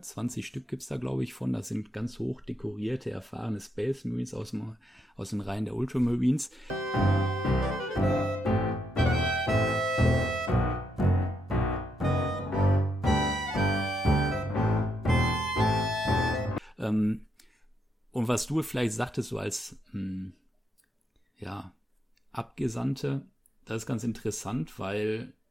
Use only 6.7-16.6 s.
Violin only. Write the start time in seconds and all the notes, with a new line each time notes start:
Already playing: G4
7.61 B4
7.70 A4
7.79 G4
7.88 A4
7.99 C5
8.97 E5
9.05 D5
9.12 E5
9.49 C5
12.04 B4
13.06 G5
13.47 F#5
13.56 D5
14.31 C5
15.10 A5
15.58 E5
16.32 C5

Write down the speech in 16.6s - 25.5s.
Ähm, und was du vielleicht sagtest, so als... Hm, ja, Abgesandte. Das ist ganz interessant, weil